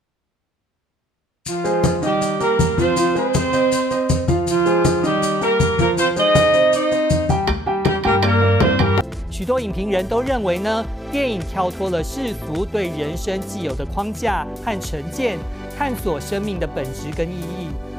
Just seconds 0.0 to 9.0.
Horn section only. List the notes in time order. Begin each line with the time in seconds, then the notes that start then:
1.47 F3 F4
2.04 G3 G4
2.41 A#3 A#4
2.79 C4 C5
3.16 C4 C5
4.48 F3 F4
5.05 G3 G4
5.42 A#3 A#4
5.80 A#3 A#4
6.00 C4 C5
6.19 D#4 D#5
6.74 D#4 D#5
7.87 G3 G4
8.05 A#3 A#4
8.25 A#3 A#4
8.61 C4 C5
8.81 A#3 A#4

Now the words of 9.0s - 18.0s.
许多影评人都认为呢，电影跳脱了世俗对人生既有的框架和成见，探索生命的本质跟意义。